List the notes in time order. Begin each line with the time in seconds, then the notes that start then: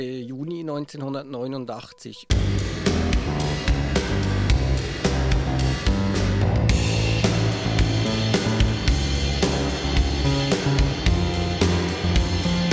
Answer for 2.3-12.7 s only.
2.31 G1, kick, ride
2.59 ride
2.86 E1, snare, ride
3.13 kick, ride
3.28 D2
3.40 ride
3.68 C#2, kick, ride
3.95 snare, ride
4.10 G1
4.23 ride
4.50 C2, kick, ride
4.77 ride
5.04 C2, snare, ride
5.31 kick, ride
5.46 C2
5.59 ride
5.86 G2, kick, ride
6.14 G1, snare
6.41 A1, mid tom
6.56 floor tom
6.69 A1, kick, crash
6.97 crash
7.23 A1, snare, crash
7.52 crash
7.65 A1
7.79 kick, crash
8.05 A2, crash
8.34 snare, crash
8.46 A2
8.60 kick, crash
8.88 C#2, kick, crash
9.15 crash
9.42 C#2, snare, crash
9.69 crash
9.84 C#2
9.97 kick, crash
10.25 C#3, crash
10.51 snare, crash
10.66 C#3
10.78 kick, crash
11.06 F2, kick, crash
11.34 crash
11.61 F2, snare, crash
11.88 crash
12.04 F2
12.16 kick, crash
12.43 F3, crash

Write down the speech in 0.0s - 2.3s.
Juni 1989.